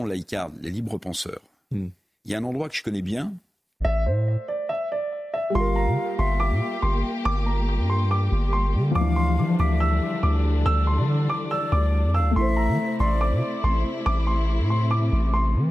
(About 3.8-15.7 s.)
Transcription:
X:1
M:4/4
L:1/16
Q:1/4=141
K:Gdor
V:1 name="Grand piano"
e2 c4 d2 e2 d4 e2 | c'2 b4 c'2 d'4 c'2 z2 | d'2 b4 c'2 d'4 c'2 z2 | d'2 c'4 d'2 e'4 d'2 z2 |
e'2 c'4 d'2 e'2 d'4 e'2 | c'2 b4 c'2 d'4 c'2 z2 | d'2 c'4 c'2 d'4 c'2 z2 |]
V:2 name="Flute"
z16 | f6 e6 z4 | z16 | f6 e6 z4 |
z8 d6 f2 | e6 d6 z4 | z16 |]
V:3 name="Felt piano"
z16 | [G,FB]16- | [G,FB]16 | [E,F,D]16- |
[E,F,D]16 | [A,Ec]16- | [A,Ec]16 |]
V:4 name="String section"
z16 | [G,B,G]16- | [G,B,G]16 | [D,D]16- |
[D,D]16 | [C,A,E]16- | [C,A,E]16 |]
V:5 name="808-style bass" clef=bass
A,,,2 A,,3 z8 z3 | G,,,3 D, z2 G,,,3 B,, z2 G,,,2 z2 | G,,,4- G,,, G,,4- G,, G,,,4 D,2 | D,,4 F,2 D,,4 z2 D,,4 |
D,,3 D,3 z4 D,,3 F,,3/2 D,,3/2 | A,,,3 E, z2 A,,,3 C, z2 A,,,2 z2 | A,,,4- A,,, A,,4- A,, A,,,4 E,2 |]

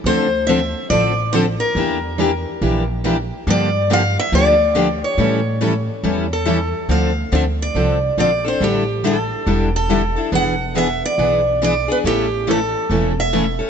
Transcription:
X:1
M:4/4
L:1/8
Q:"Swing" 1/4=140
K:Dm
V:1 name="Steel-string acoustic guitar"
c2 e2 d2 c B- | B4- B z3 | d2 f e d3 ^c- | ^c4- c A3 |
f2 e d3 d c | G2 A3 A3 | ^f2 e d3 d =B | G2 A3 e2 z |]
V:2 name="Steel-string acoustic guitar"
[D,F,CDA] z [D,F,CDA] z [D,F,CDA] z [D,F,CDA] z | [E,G,DEB] z [E,G,DEB] z [E,G,DEB] z [E,G,DEB] z | [D,F,B,DG] z [D,F,B,DG] z [D,F,B,DG] z [D,F,B,DG] z | [E,G,^CEA] z [E,G,CEA] z [E,G,CEA] z [E,G,CEA] z |
[D,F,CDA] z [D,F,CDA] z [D,F,CDA] z [D,F,CDA] z | [D,G,DEA] z [D,G,DEA] z [D,G,DEA] z [D,G,DEA] z | [E,=B,D^G=B] z [E,B,DGB] z [E,B,DGB] z [E,B,DGB] z | [E,A,^CEA] z [E,A,CEA] z [E,A,CEA] z [E,A,CEA] z |]
V:3 name="Steel-string acoustic guitar"
[D,F,CDA] z [D,F,CDA] z [D,F,CDA] z [D,F,CDA] z | [E,B,DG] z [E,B,DG] z [E,B,DG] z [E,B,DG] z | [D,F,B,DG] z [D,F,B,DG] z [D,F,B,DG] z [D,F,B,DG] z | [E,G,^CEA] z [E,G,CEA] z [E,G,CEA] z [E,G,CEA] z |
[D,F,CDA] z [D,F,CDA] z [D,F,CDA] z [D,F,CDA] [CDA] | [D,G,DEA] z [D,G,DEA] z [D,G,DEA] z [D,G,DEA] [DEA] | [E,=B,D^G] z [E,B,DG] z [E,B,DG] z [E,B,DG] [B,DG] | [^C,E,A,^CA] z [C,E,A,CA] z [C,E,A,CA] z [C,E,A,CA] [A,CA] |]
V:4 name="Upright bass" clef=bass
D,,4 A,,,4 | E,,4 B,,,4 | G,,4 D,,4 | A,,4 E,,4 |
D,,2 D,,2 C,,2 B,,,2 | A,,,4 E,,,4 | E,,,4 =B,,,4 | A,,,4 E,,,4 |]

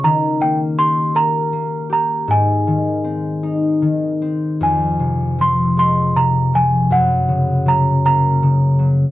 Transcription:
X:1
M:6/8
L:1/8
Q:3/8=53
K:Fm
V:1 name="Celesta"
b g c' b2 b | a4- a z | a2 c' c' b a | _g2 b b2 z |]
V:2 name="Harp" clef=bass
E, B, G B B, G | A,, E, C E E, C | F,, C, F, A, C, F, | _G,, D, _G, B, D, G, |]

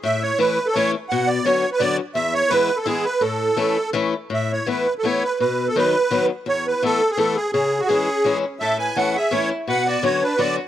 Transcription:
X:1
M:3/4
L:1/16
Q:1/4=168
K:A
V:1 name="Accordion"
e2 c2 B3 A c2 z2 | f2 d2 c3 B d2 z2 | e2 c2 B3 A G2 B2 | A8 z4 |
e2 c2 B3 A c2 B2 | B3 A B6 z2 | c2 B2 A3 G A2 G2 | G3 F G6 z2 |
e2 g2 f2 e2 c2 z2 | f2 d2 c2 B2 d2 z2 |]
V:2 name="Violin"
z12 | z12 | z12 | z12 |
z12 | z12 | z12 | z4 C6 z2 |
A2 B2 A2 G2 E2 z2 | B2 F2 F2 D2 F2 z2 |]
V:3 name="Steel-string acoustic guitar"
A,,4 [E,A,CE]2 z2 [E,A,CE]2 z2 | B,,4 [D,F,B,C]2 z2 [D,F,B,C]2 z2 | E,,4 [E,G,B,E]2 z2 [E,G,B,E]2 z2 | A,,4 [E,A,CE]2 z2 [E,A,CE]2 z2 |
A,,4 [E,A,B,E]2 z2 [E,A,B,E]2 z2 | B,,4 [^D,F,B,^D]2 z2 [D,F,B,D]2 z2 | E,,4 [E,A,B,E]2 z2 [E,A,B,E]2 z2 | C,4 [E,G,CE]2 z2 [E,G,CE]2 z2 |
A,,4 [E,A,CE]2 z2 [E,A,CE]2 z2 | B,,4 [D,F,B,C]2 z2 [D,F,B,C]2 z2 |]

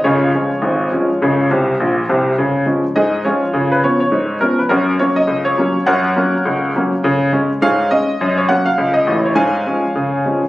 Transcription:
X:1
M:2/4
L:1/16
Q:"Swing 16ths" 1/4=103
K:Db
V:1 name="Upright piano"
[FAd]8- | [FAd]6 z2 | z4 [Ae]2 [FAd]2- | [FAd] _c d d3 B c |
[DGB]2 d e2 d3 | [Bdg]6 z2 | z4 [Adf]2 e2- | e d g f2 e2 d |
[dfa]8 |]
V:2 name="Upright piano" clef=bass
[D,,D,]2 [F,A,D]2 [A,,,A,,]2 [F,A,D]2 | [D,,D,]2 [C,,C,]2 [B,,,B,,]2 [C,,C,]2 | D,2 [F,A,D]2 A,,2 [F,A,D]2 | D,2 [F,_CD]2 A,,2 [F,CD]2 |
G,,2 [G,B,D]2 D,,2 [G,B,D]2 | G,,2 [G,B,D]2 D,,2 [G,B,D]2 | D,2 [A,D]2 A,,2 [A,D]2 | G,,2 [G,B,D]2 D,,2 [=A,,,=A,,]2 |
A,,2 [F,A,D]2 D,2 [F,A,D]2 |]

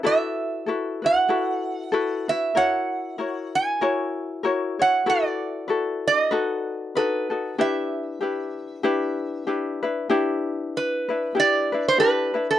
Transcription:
X:1
M:4/4
L:1/16
Q:"Swing" 1/4=95
K:Bphr
V:1 name="Resonator guitar played with a steel bar"
e6 f8 e2 | f6 ^g8 f2 | d6 ^d6 B4 | e12 z4 |
[K:Em] z4 B4 d3 c B3 A |]
V:2 name="Ukulele"
[EFAB]4 [EFAB]2 [EFB]2 [EFAB]4 [EFAB]2 [EFB]2 | [EF^A^c]4 [EFAc]4 [EFAc]4 [EFAc]2 [EFc]2 | [EFAB]4 [EFAB]4 [^DFAB]4 [DFAB]2 [DFA]2 | [DEGB]4 [DEGB]4 [DEGB]4 [DEGB]2 [DEB]2 |
[K:Em] [DEGB]6 [DEB]2 [DEGB]2 [DEB]2 [DEGB]2 [DEB]2 |]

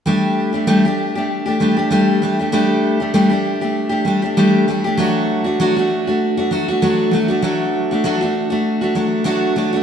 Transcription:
X:1
M:4/4
L:1/16
Q:"Swing 16ths" 1/4=98
K:Dphr
V:1 name="Steel-string acoustic guitar"
[G,A,DG]3 [A,DG] [G,A,DG] [A,DG]2 [A,DG]2 [A,DG] [G,A,DG] [A,DG] [G,A,DG]2 [G,A,DG] [A,DG] | [G,A,DG]3 [A,DG] [G,A,DG] [A,DG]2 [A,DG]2 [A,DG] [G,A,DG] [A,DG] [G,A,DG]2 [G,A,DG] [A,DG] | [^F,A,D^F]3 [A,DF] [F,A,DF] [A,DF]2 [A,DF]2 [A,DF] [F,A,DF] [A,DF] [F,A,DF]2 [F,A,DF] [A,DF] | [^F,A,D^F]3 [A,DF] [F,A,DF] [A,DF]2 [A,DF]2 [A,DF] [F,A,DF]2 [F,A,DF]2 [F,A,DF] [A,DF] |]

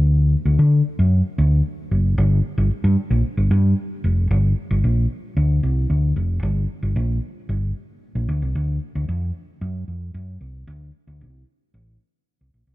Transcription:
X:1
M:4/4
L:1/16
Q:1/4=113
K:Dm
V:1 name="Fingered electric bass" clef=bass
D,,3 D,, D,2 z ^F,,2 z D,,2 z2 ^F,,,2 | G,,,2 z G,,, z G,, z B,,, z G,,, G,,2 z2 F,,,2 | G,,,2 z G,,, B,,,2 z2 D,,2 C,,2 D,,2 F,,,2 | G,,,2 z G,,, B,,,2 z2 G,,,2 z3 B,,, D,, C,, |
D,,2 z D,, F,,2 z2 ^F,,2 =F,,2 ^F,,2 C,,2 | D,,2 z D,, C,,2 z2 A,,,2 z3 C,, B,,, C,, |]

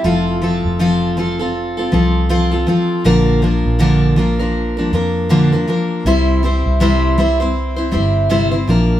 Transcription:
X:1
M:4/4
L:1/16
Q:"Swing 16ths" 1/4=80
K:F
V:1 name="Steel-string acoustic guitar"
[F,CFA]2 [F,CFA]2 [F,CFA]2 [F,CFA] [CFA]2 [CFA] [F,CFA]2 [F,CFA] [CFA] [F,CFA]2 | [B,,D,F,B,DB]2 [F,B,DB]2 [B,,D,F,B,DB]2 [F,B,DB] [F,B,DB]2 [F,B,DB] [F,B,DB]2 [B,,D,F,B,DB] [F,B,DB] [F,B,DB]2 | [C,G,CEc]2 [G,CEc]2 [C,G,CEc]2 [G,CEc] [CEc]2 [CEc] [G,CEc]2 [C,G,CEc] [CEc] [F,B,DB]2 |]
V:2 name="Fingered electric bass" clef=bass
F,,,3 F,,,6- F,,, C,,4 z2 | B,,,3 B,,,6- B,,, F,,4 z2 | C,,3 C,,6- C,, G,,,4 B,,,2 |]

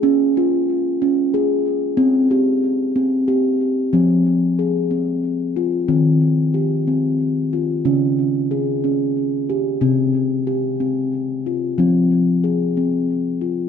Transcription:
X:1
M:3/4
L:1/8
Q:"Swing 16ths" 1/4=92
K:Fm
V:1 name="Steel tongue drum"
z F2 D A2 | z G2 C G2 | C2 A C2 F | C2 G C2 F |
D2 A D2 G | C2 G C2 F | C2 A C2 F |]
V:2 name="Steel tongue drum" clef=bass
D4 z2 | C4 z2 | F,4 z2 | E,4 z2 |
D,4 z2 | C,4 z2 | F,4 z2 |]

